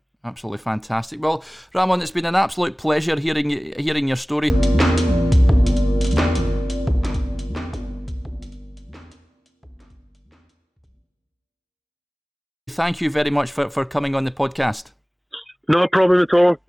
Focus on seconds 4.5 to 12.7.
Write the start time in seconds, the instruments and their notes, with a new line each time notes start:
Already playing: 808-style bass G1, analog synth pad C4 F4 A#4 D5
4.63 closed hi-hat
4.73 808-style bass E2
4.80 snare
4.98 closed hi-hat
5.08 808-style bass A1
5.32 808-style bass A#1, kick, closed hi-hat
5.49 808-style bass G1, kick
5.66 closed hi-hat
5.77 closed hi-hat
6.01 closed hi-hat
6.04 closed hi-hat
6.07 closed hi-hat
6.11 808-style bass E2, closed hi-hat
6.16 snare, closed hi-hat
6.35 808-style bass G1, closed hi-hat
6.70 closed hi-hat
6.87 808-style bass G1, kick
7.05 snare, closed hi-hat
7.14 kick, closed hi-hat
7.39 closed hi-hat
7.49 808-style bass E2
7.56 snare
7.73 808-style bass G1, closed hi-hat
8.08 kick, closed hi-hat
8.25 808-style bass G1, kick
8.42 closed hi-hat
8.52 closed hi-hat
8.77 closed hi-hat
8.87 808-style bass E2
8.94 snare
9.12 closed hi-hat
9.46 closed hi-hat
9.63 808-style bass G1, kick
9.80 snare, closed hi-hat
9.90 kick, closed hi-hat
10.15 closed hi-hat
10.24 808-style bass E2
10.32 snare
10.49 closed hi-hat
10.76 kick
10.84 808-style bass D1, kick, closed hi-hat
10.93 808-style bass A1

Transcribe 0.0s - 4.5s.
absolutely fantastic. Well, Ramon, it's been an absolute pleasure hearing hearing your story.